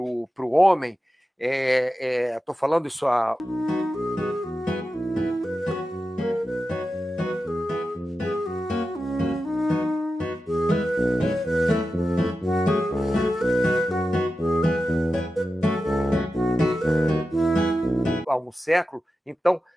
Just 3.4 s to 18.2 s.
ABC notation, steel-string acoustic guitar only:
X:1
M:2/4
L:1/8
Q:1/4=121
K:B
V:1 name="Steel-string acoustic guitar"
z [B,DF] z [B,DF] | z [B,EG] z [B,EG] | z [B,CF] z [A,CF] | z [B,DF] z [B,DF] |
z [B,EG] z [B,EG] | z [A,CF] z [A,CF] | z [B,DF] z [B,DF] | [K:E] z [G,B,E] z [G,B,E] |
z [A,CE] z [A,CE] | z [A,CF] z [A,CF] | z [B,DF] z [B,DF] | z [B,EG] z [B,EG] |
z [A,CF] z [A,CF] | z [B,DF] z [B,DF] | z [B,EG] z [B,EG] |]